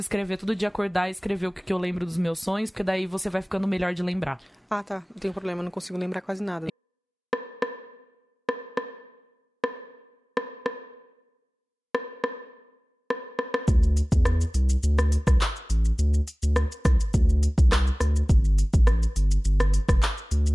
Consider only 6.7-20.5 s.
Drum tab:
HH |----------------|----------------|----------------|--x---x---x---x-|
SH |----------------|----------------|----------------|xxxxxxxxxxxxxxxx|
CP |----------------|----------------|----------------|------------x---|
SD |----r-r-----r-r-|----r----r-r----|----r-r-----r-rr|----r----r-r----|
BD |----------------|----------------|----------------|o--o-------o----|

HH |--x---x---x---x-|--x---x---x---x-|
SH |xxxxxxxxxxxxxxxx|xxxxxxxxxxxxxxxx|
CP |------------x---|------------x---|
SD |----r-r-----r-r-|----r----r-r----|
BD |------o-o--o----|o--o-------o----|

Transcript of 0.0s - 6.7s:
Escrever todo dia, acordar e escrever o que, que eu lembro dos meus sonhos, porque daí você vai ficando melhor de lembrar. Ah, tá. Não tem problema, não consigo lembrar quase nada.